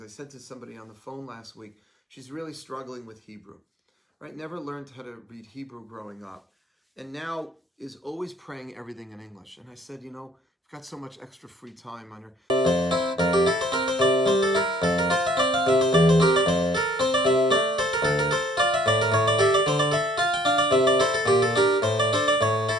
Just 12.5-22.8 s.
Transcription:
Already playing: C3 D5
12.65 F2 C5
12.91 C4 E4
13.19 F2 A#4
13.33 G4
13.46 E4 A4
13.61 C5
13.72 C4 A#4
13.88 C5
13.99 C3 D5
14.26 G3 C5
14.43 A4
14.55 E4 A#4
14.82 F2 A4
14.99 A#4
15.10 F4 C5
15.27 E5
15.37 C4 D5
15.54 F5
15.67 C3 E5
15.81 C5
15.93 E2 D5
16.09 C5
16.20 C4 G4 A#4
16.36 D5
16.46 F2 C5
16.75 A4 A#4
17.00 C4 C5
17.14 D5
17.25 C3 E5
17.51 A3 D5
17.78 A4 C5
17.93 A#4
18.03 D2 A4
18.19 A#4
18.31 A4 C5
18.57 F4 D5
18.74 E5
18.86 A2 D5
19.02 A#4
19.12 A2 C#5
19.28 D5
19.39 G4 A4 E5
19.54 D5
19.66 D3 C5
19.79 D5
19.92 A4 E5
20.18 F4 F5
20.34 G5
20.45 D4 F5
20.58 D5
20.71 C3 E5
20.87 D5
21.00 E4 A4 C5
21.14 A4
21.26 A#2 G4
21.42 A4
21.56 D4 G4 A#4
21.82 A2 C5
22.00 D5
22.13 D4 A4 C5
22.28 D5
22.41 A2 C#5
22.69 E4 A4

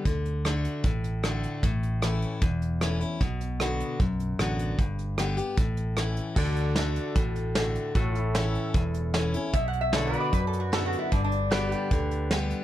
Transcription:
0.05 D2 D3, kick, closed hi-hat
0.25 closed hi-hat
0.45 D3 A3 D4 F#4, cross-stick, closed hi-hat
0.65 closed hi-hat
0.84 A1 A2, kick, closed hi-hat
1.04 closed hi-hat
1.23 D3 A3 D4 F#4, cross-stick, closed hi-hat
1.43 closed hi-hat
1.63 A1 A2, kick, closed hi-hat
1.83 closed hi-hat
2.02 E3 A3 C#4 E4, cross-stick, closed hi-hat
2.22 closed hi-hat
2.42 E1 E2, kick, closed hi-hat
2.62 closed hi-hat
2.81 E3 A3 C#4 E4, cross-stick, closed hi-hat
3.01 C#4 E4, closed hi-hat
3.21 B1 B2, kick, closed hi-hat
3.41 closed hi-hat
3.60 D3 B3 D4 F#4, cross-stick, closed hi-hat
3.80 closed hi-hat
4.00 B1 F#2, kick, closed hi-hat
4.20 closed hi-hat
4.39 A1 D3 B3 D4 F#4, cross-stick, closed hi-hat
4.59 closed hi-hat
4.79 G1 G2, kick, closed hi-hat
4.99 closed hi-hat
5.18 D3 G3 B3 G4, cross-stick, closed hi-hat
5.37 B3 G4, closed hi-hat
5.57 A1 A2, kick, closed hi-hat
5.77 closed hi-hat
5.97 E3 A3 C#4 E4, cross-stick, closed hi-hat
6.17 closed hi-hat
6.36 D2 D3 F#4 A4 D5, kick, crash
6.56 closed hi-hat
6.76 D3 A3 D4 F#4, snare, closed hi-hat
6.96 closed hi-hat
7.16 A1 A2, kick, closed hi-hat
7.36 closed hi-hat
7.55 D3 A3 D4 F#4, snare, closed hi-hat
7.75 closed hi-hat
7.95 A1 A2 F#4 A4 C#5, kick, closed hi-hat
8.15 closed hi-hat
8.20 E4
8.35 E3 A3 C#4 E4, snare, closed hi-hat
8.55 closed hi-hat
8.74 E1 E2, kick, closed hi-hat
8.94 closed hi-hat
9.14 E3 A3 C#4 E4, snare, closed hi-hat
9.34 C#4 E4, closed hi-hat
9.53 B1 B2 E5, kick, closed hi-hat
9.68 F#5
9.73 closed hi-hat
9.81 E5
9.93 D3 B3 D4 E4 F#4 A4 C#5 D5, snare, closed hi-hat
10.07 B4
10.13 D5, closed hi-hat
10.18 F#4 B4 D5
10.33 F#2 B4, kick, closed hi-hat
10.47 A4
10.53 closed hi-hat
10.60 F#4
10.72 D3 B3 D4 F#4 A4, snare, closed hi-hat
10.86 F#4
10.93 closed hi-hat
10.99 E4
11.12 G1 G2 D4, kick, closed hi-hat
11.24 D4
11.32 closed hi-hat
11.51 D3 G3 B3 F#4 G4 B4 D5, snare, closed hi-hat
11.71 G4, closed hi-hat
11.91 D2 D3, kick, closed hi-hat
12.11 closed hi-hat
12.31 D3 G3 B3 G4, snare, closed hi-hat
12.50 closed hi-hat

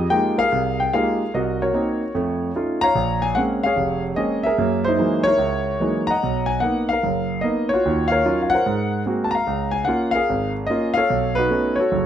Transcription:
Already playing: G4 G#4 D#5
0.10 G#3 A#3 D#4 F4 G4 G5
0.38 G#4 A#4 F5
0.52 C2
0.80 G5
0.93 G#3 A#3 D#4 F4 G4 G#4 A#4 F5
1.34 C2 F#4 A#4 D#5
1.62 F#4 A#4 C#5
1.73 A#3 C4 D#4
2.15 F2 A3
2.56 A3 C#4 D#4 F4
2.81 C#5 F5 A#5
2.95 A#1
3.22 G#5
3.35 G#3 A#3 C4 C#4 F#5
3.63 G#4 C#5 F5
3.76 F1
4.16 G#3 A#3 C4 C#4 D#5
4.43 G#4 A#4 E5
4.58 F#2 A#3
4.84 D#4 E4 C5
4.98 E3 F#3 G#3 A#3 D#4
5.24 E4 A#4 C#5
5.38 C#2
5.80 E3 F#3 G#3 A#3 D#4
6.07 D#5 F#5 A#5
6.23 B1
6.46 G#5
6.60 A#3 B3 D#4 F#5
6.89 F5
6.93 A#4
7.03 F#1
7.41 A#3 B3 D#4 D#5
7.69 C#5
7.74 F4 F#4
7.85 D#2 D#3
8.08 A#4 F5
8.12 C#5
8.25 F#3 C#4 D#4 F4
8.42 F5
8.50 F#5
8.55 A#4 C5
8.66 G#2
9.06 G#3 A#3 C4 F#4
9.24 A5
9.31 A#5
9.35 F5
9.47 C#2
9.71 G#5
9.85 A#3 C#4 F4 F#5
10.11 F5
10.15 G#4 A#4
10.29 G#1
10.66 A#3 C#4 D#5
10.71 F4
10.94 A4 C#5 F5
11.10 B1
11.35 D#4 F#4 B4
11.50 A3 B3 C#4 D#4
11.76 F#4 C#5
11.80 A4
11.92 F#1

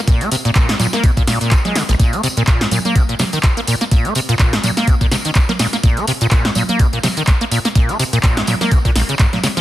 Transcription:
0.08 A#2, kick, closed hi-hat, tambourine
0.21 A#3, closed hi-hat, tambourine
0.32 C3, open hi-hat, tambourine
0.45 A#2, closed hi-hat, tambourine
0.55 A#2, kick, clap, closed hi-hat, tambourine
0.69 G#2, snare, closed hi-hat, tambourine
0.79 A#2, clap, open hi-hat, tambourine, low conga
0.93 A#3, snare, closed hi-hat, tambourine
1.04 A#2, kick, closed hi-hat, tambourine
1.17 A#2, kick, closed hi-hat, tambourine
1.27 A#2, snare, open hi-hat, tambourine
1.41 A#2, closed hi-hat, tambourine
1.51 C#3, kick, clap, closed hi-hat, tambourine
1.65 G#3, snare, closed hi-hat, tambourine, low conga
1.75 C#3, snare, open hi-hat, tambourine
1.89 A#1, snare, closed hi-hat, tambourine
1.99 A#2, kick, closed hi-hat, tambourine
2.13 A#3, closed hi-hat, tambourine
2.23 C3, open hi-hat, tambourine
2.37 A#2, closed hi-hat, tambourine
2.47 A#2, kick, clap, closed hi-hat, tambourine
2.61 G#2, snare, tambourine
2.71 A#2, open hi-hat, tambourine, low conga
2.85 A#3, closed hi-hat, tambourine, low conga
2.96 A#2, kick, closed hi-hat, tambourine
3.09 A#2, closed hi-hat, tambourine
3.19 C3, snare, open hi-hat, tambourine, low conga
3.32 D#3, closed hi-hat, tambourine
3.43 A#2, kick, clap, closed hi-hat, tambourine
3.57 A#3, closed hi-hat, tambourine
3.67 A#2, open hi-hat, tambourine
3.81 A#3, snare, closed hi-hat, tambourine
3.91 A#2, kick, closed hi-hat, tambourine
4.05 A#3, closed hi-hat, tambourine
4.15 C3, open hi-hat, tambourine
4.29 A#2, closed hi-hat, tambourine
4.39 A#2, kick, clap, closed hi-hat, tambourine
4.53 G#2, snare, closed hi-hat, tambourine
4.63 A#2, clap, open hi-hat, tambourine, low conga
4.77 A#3, snare, closed hi-hat, tambourine
4.87 A#2, kick, closed hi-hat, tambourine
5.01 A#2, kick, closed hi-hat, tambourine
5.11 C3, snare, open hi-hat, tambourine
5.25 D#3, closed hi-hat, tambourine
5.35 A#2, kick, clap, closed hi-hat, tambourine
5.49 A#3, snare, closed hi-hat, tambourine, low conga
5.59 A#2, snare, open hi-hat, tambourine
5.73 A#3, snare, closed hi-hat, tambourine
5.83 A#2, kick, closed hi-hat, tambourine
5.97 A#3, closed hi-hat, tambourine
6.07 C3, open hi-hat, tambourine
6.21 A#2, closed hi-hat, tambourine
6.31 A#2, kick, clap, closed hi-hat, tambourine
6.45 G#2, snare, tambourine
6.55 A#2, open hi-hat, tambourine, low conga
6.68 A#3, closed hi-hat, tambourine, low conga
6.79 A#2, kick, closed hi-hat, tambourine
6.93 A#2, closed hi-hat, tambourine
7.03 C3, snare, open hi-hat, tambourine, low conga
7.17 D#3, closed hi-hat, tambourine
7.27 A#2, kick, clap, closed hi-hat, tambourine
7.41 A#3, closed hi-hat, tambourine
7.51 A#2, open hi-hat, tambourine
7.65 A#3, snare, closed hi-hat, tambourine
7.75 A#2, kick, closed hi-hat, tambourine
7.89 A#3, closed hi-hat, tambourine
7.99 C3, open hi-hat, tambourine
8.13 A#2, closed hi-hat, tambourine
8.23 A#2, kick, clap, closed hi-hat, tambourine
8.37 G#2, snare, closed hi-hat, tambourine
8.47 A#2, clap, open hi-hat, tambourine, low conga
8.61 A#3, snare, closed hi-hat, tambourine, low conga
8.71 A#2, kick, closed hi-hat, tambourine
8.85 A#2, kick, closed hi-hat, tambourine
8.96 A#1, snare, open hi-hat, tambourine
9.09 C#3, closed hi-hat, tambourine
9.19 G#2, kick, clap, closed hi-hat, tambourine
9.33 A#2, snare, closed hi-hat, tambourine, low conga
9.43 C#3, snare, open hi-hat, tambourine
9.57 F3, snare, closed hi-hat, tambourine

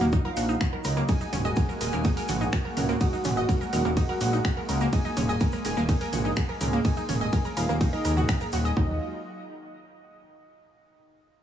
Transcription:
Already playing: F#3 D#4 F#4 F#5
0.01 D#1 A#3 A#4, shaker
0.12 D#4 D#5, kick, shaker
0.25 F4 A#4 F5 A#5
0.37 A#1 F#4 F#5, open hi-hat, shaker
0.49 D#4 D#5, shaker
0.61 F#4 F#5, finger snap, kick, shaker
0.73 A#4 A#5
0.84 C#2 A#4 A#5, open hi-hat, shaker
0.97 A#3 A#4, shaker
1.08 G#3 A#3 D#4 F#4 G#4 D#5 G#5, kick, ride, shaker
1.21 D#4 D#5, shaker
1.33 D#1 C#4 C#5, mid tom, open hi-hat, shaker
1.45 G#4 D#5 G#5 D#6, shaker
1.56 A#4 A#5, kick, ride, shaker
1.69 A#4 A#5, shaker
1.81 D#1 G#4 A#4 G#5 A#5, open hi-hat, shaker
1.92 D#1 A#3 A#4, shaker
2.04 D#4 D#5, kick, ride, shaker
2.17 G#4 A#4 G#5 A#5, open hi-hat
2.28 A#1 F#4 F#5, mid tom, open hi-hat, shaker
2.41 D#4 D#5, shaker
2.53 F#4 F#5, finger snap, kick, ride, shaker
2.65 A#4 A#5
2.77 C#2 A#4 A#5, mid tom, open hi-hat, shaker
2.89 A#3 A#4, shaker
3.01 D#4 F#4 D#5 F#5, kick, ride, shaker
3.13 D#4 D#5, shaker
3.24 D#1 C#4 C#5, mid tom, open hi-hat, shaker
3.37 F#4 D#5 F#5 D#6, shaker
3.49 A#4 A#5, kick, ride, shaker
3.61 A#4 A#5, shaker
3.73 D#1 F#4 A#4 F#5 A#5, open hi-hat, shaker
3.85 D#1 A#3 A#4, shaker
3.97 D#4 D#5, kick, ride, shaker
4.09 F#4 A#4 F#5 A#5
4.21 A#1 F#4 F#5, open hi-hat, shaker
4.33 D#4 D#5, shaker
4.45 F#4 F#5, finger snap, kick, ride, shaker
4.57 A#4 A#5
4.69 C#2 A#4 A#5, open hi-hat, shaker
4.81 A#3 A#4, shaker
4.93 D#4 G#4 D#5 G#5, kick, ride, shaker
5.05 D#4 D#5, shaker
5.17 D#1 C#4 C#5, mid tom, open hi-hat, shaker
5.29 G#4 D#5 G#5 D#6, shaker
5.40 A#4 A#5, kick, ride, shaker
5.52 A#4 A#5, shaker
5.65 D#1 G#4 A#4 G#5 A#5, open hi-hat, shaker
5.77 D#1 A#3 A#4, shaker
5.89 D#4 D#5, kick, ride, shaker
6.01 G#4 A#4 G#5 A#5, open hi-hat
6.13 A#1 F#4 F#5, mid tom, open hi-hat, shaker
6.25 D#4 D#5, shaker
6.36 F#4 F#5, finger snap, kick, ride, shaker
6.49 A#4 A#5
6.61 C#2 A#4 A#5, mid tom, open hi-hat, shaker
6.73 A#3 A#4, shaker
6.85 D#4 G#4 D#5 G#5, kick, ride, shaker
6.97 D#4 D#5, shaker
7.09 D#1 C#4 C#5, mid tom, open hi-hat, shaker
7.20 G#4 D#5 G#5 D#6, shaker
7.33 A#4 A#5, kick, ride, shaker
7.45 A#4 A#5, shaker
7.57 D#1 F4 A#4 F5 A#5, open hi-hat, shaker
7.69 D#1 A#3 A#4, shaker
7.81 D#4 D#5, kick, ride, shaker
7.93 D#4 A#4 D#5 A#5
8.05 D#2 A#4 A#5, open hi-hat, shaker
8.17 F#4 F#5, mid tom, shaker
8.29 A#4 A#5, finger snap, kick, open hi-hat, ride, shaker
8.40 A#4 A#5, shaker
8.52 D#1 F#4 F#5, open hi-hat, shaker
8.65 D#5 D#6, shaker
8.77 D#1 F#3 D#4 F4 D#5, kick

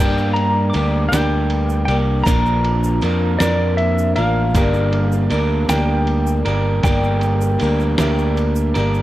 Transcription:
Already playing: G2 D4 G5
0.00 G2 D3 G3 A#3 D4 G4 A#4 D5
0.18 shaker
0.34 A#5, ride
0.70 G3 D6
0.74 D2 A#3 D4 G4, ride
1.09 D2 D4 G4 G5
1.13 G2 D3 G3 A#3 D4 G4 A#4 D5, snare, ride, shaker
1.50 ride
1.69 shaker
1.85 C2 D4 G4 G5, ride
1.90 G3 A#3
2.24 A#1 A#2 D3 F3 A#3 D4 F4 A#4 D5 A#5, kick, ride, shaker
2.46 shaker
2.64 ride
2.84 shaker
3.01 F2 F3 A#3 D4 A#4, ride
3.39 F2 D3 F3 A#3 D4 F4 A#4 D5, snare, ride, shaker
3.43 A#2 D5
3.77 E5, ride
3.98 shaker
4.16 A1 F3 A#3 D4 A#4 F5, ride
4.54 G1 G2 D3 G3 A#3 D4 G4 A#4 D5, kick, ride, shaker
4.74 shaker
4.93 ride
5.12 shaker
5.30 D2 G3 A#3 D4 G4 A#4, ride
5.68 D2 G2 D3 G3 A#3 D4 G4 A#4 D5 G5, snare, ride, shaker
6.07 ride
6.27 shaker
6.45 G1 G3 A#3 D4 G4 A#4, ride
6.83 G1 G2 D3 G3 A#3 D4 G4 A#4 D5 G5, kick, ride, shaker
7.04 shaker
7.21 ride, shaker
7.41 shaker
7.60 D2 G3 A#3 D4 A#4, ride
7.64 G4
7.80 shaker
7.98 D2 D3 G3 A#3 D4 G4 A#4 E5, snare, ride, shaker
8.02 G2
8.18 shaker
8.37 ride, shaker
8.56 shaker
8.74 G1 A#3 D4 G4 A#4, ride, shaker
8.79 G3
8.94 shaker

